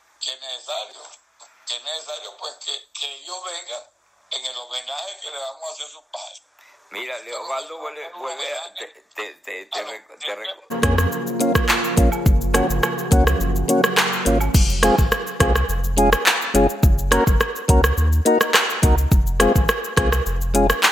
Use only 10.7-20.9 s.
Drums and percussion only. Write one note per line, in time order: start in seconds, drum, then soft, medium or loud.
10.70 shaker soft
10.83 kick medium
10.83 cross-stick loud
10.83 closed hi-hat medium
10.83 cabasa medium
10.83 shaker medium
10.98 cross-stick medium
10.98 shaker medium
11.12 shaker medium
11.27 shaker medium
11.40 closed hi-hat medium
11.40 cabasa medium
11.40 shaker medium
11.55 kick medium
11.55 cross-stick loud
11.55 shaker medium
11.69 clap medium
11.69 high woodblock medium
11.69 shaker medium
11.84 shaker medium
11.97 kick medium
11.97 closed hi-hat medium
11.97 cabasa medium
11.97 shaker medium
12.12 high woodblock medium
12.12 shaker medium
12.26 kick loud
12.26 shaker medium
12.41 shaker medium
12.54 cross-stick medium
12.54 closed hi-hat medium
12.54 cabasa medium
12.54 high woodblock medium
12.54 shaker medium
12.70 shaker medium
12.83 cross-stick medium
12.83 high woodblock medium
12.83 shaker medium
12.98 shaker soft
13.11 kick medium
13.11 closed hi-hat medium
13.11 cabasa medium
13.11 shaker medium
13.27 cross-stick medium
13.27 shaker medium
13.41 shaker medium
13.56 shaker medium
13.69 closed hi-hat medium
13.69 cabasa medium
13.69 shaker medium
13.84 cross-stick medium
13.84 shaker medium
13.97 cross-stick medium
13.97 clap loud
13.97 high woodblock medium
13.97 shaker medium
14.13 shaker medium
14.26 closed hi-hat medium
14.26 cabasa medium
14.26 shaker medium
14.41 high woodblock medium
14.41 shaker medium
14.54 kick loud
14.54 crash loud
14.54 shaker medium
14.70 shaker medium
14.83 cross-stick loud
14.83 closed hi-hat medium
14.83 shaker medium
14.98 kick medium
14.98 shaker medium
15.12 cross-stick medium
15.12 shaker medium
15.27 shaker soft
15.40 kick medium
15.40 cross-stick loud
15.40 closed hi-hat medium
15.40 shaker medium
15.56 cross-stick medium
15.56 shaker medium
15.69 shaker medium
15.84 shaker medium
15.98 closed hi-hat medium
15.98 shaker medium
16.13 cross-stick loud
16.13 shaker medium
16.26 clap loud
16.26 shaker medium
16.42 shaker medium
16.55 closed hi-hat medium
16.55 shaker medium
16.70 shaker medium
16.83 kick loud
16.83 shaker medium
16.98 shaker medium
17.12 cross-stick loud
17.12 closed hi-hat medium
17.12 shaker medium
17.27 kick medium
17.27 shaker medium
17.40 cross-stick medium
17.40 shaker medium
17.56 shaker soft
17.69 kick loud
17.69 closed hi-hat medium
17.69 shaker medium
17.84 cross-stick medium
17.84 shaker medium
17.97 shaker medium
18.12 shaker medium
18.26 closed hi-hat medium
18.26 shaker medium
18.41 cross-stick loud
18.41 shaker medium
18.54 cross-stick loud
18.54 clap loud
18.54 shaker medium
18.70 shaker medium
18.83 kick loud
18.83 closed hi-hat medium
18.83 shaker medium
18.98 shaker medium
19.12 kick loud
19.12 shaker medium
19.27 shaker medium
19.40 cross-stick loud
19.40 closed hi-hat medium
19.40 shaker medium
19.56 kick medium
19.56 shaker medium
19.69 cross-stick loud
19.69 shaker medium
19.84 shaker medium
19.97 kick loud
19.97 cross-stick loud
19.97 closed hi-hat medium
19.97 shaker medium
20.12 cross-stick medium
20.12 shaker medium
20.26 shaker medium
20.41 shaker medium
20.55 closed hi-hat medium
20.55 shaker medium
20.70 cross-stick loud
20.70 shaker medium
20.83 clap loud
20.83 shaker medium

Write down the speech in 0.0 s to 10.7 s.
que es necesario, que es necesario pues que, que ellos vengan en el homenaje que le vamos a hacer a sus padres. Mira, Leobaldo vuelve, vuelve a- te, te, te, te, te